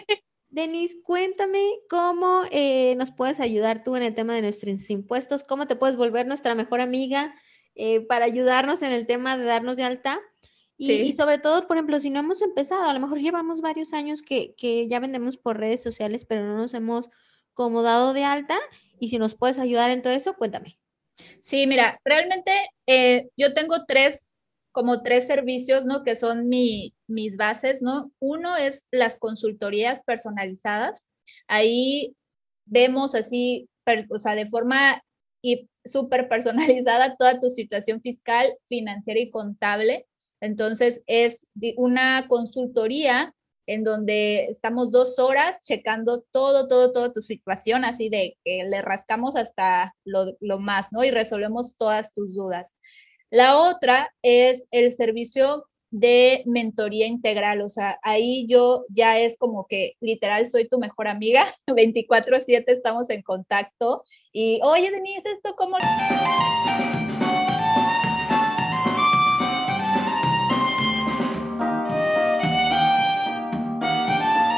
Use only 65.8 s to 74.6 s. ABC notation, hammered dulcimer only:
X:1
M:2/4
L:1/16
Q:1/4=109
K:none
V:1 name="Hammered dulcimer"
z2 [_B,_EG] z3 [B,EG] z | z2 [A,D^F] z3 [A,DF] z | z2 [A,D^F] z3 [A,DF] z | z2 [C_EG] z3 [CEG] z |
z2 [C_EG] z3 [CEG] z | z2 [_B,_EG] z3 [B,EG] z | z2 [_B,_EG] z3 [B,EG] z | z2 [_B,_EG] z3 [B,EG] z |]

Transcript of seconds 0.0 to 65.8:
Denise, cuéntame cómo eh, nos puedes ayudar tú en el tema de nuestros impuestos, cómo te puedes volver nuestra mejor amiga eh, para ayudarnos en el tema de darnos de alta. Y, sobre todo, por ejemplo, si no hemos empezado, a lo mejor llevamos varios años que, ya vendemos por redes sociales, pero no nos hemos como dado de alta. Y si nos puedes ayudar en todo eso, cuéntame. Sí, mira, realmente eh, yo tengo tres como tres servicios, ¿no? Que son mi, mis bases, ¿no? Uno es las consultorías personalizadas. Ahí vemos así, o sea, de forma súper personalizada toda tu situación fiscal, financiera y contable. Entonces, es una consultoría en donde estamos dos horas checando todo, todo, toda tu situación, así de que le rascamos hasta lo, lo más, ¿no? Y resolvemos todas tus dudas. La otra es el servicio de mentoría integral, o sea, ahí yo ya es como que literal soy tu mejor amiga, 24/7 estamos en contacto y, oye Denise, ¿esto cómo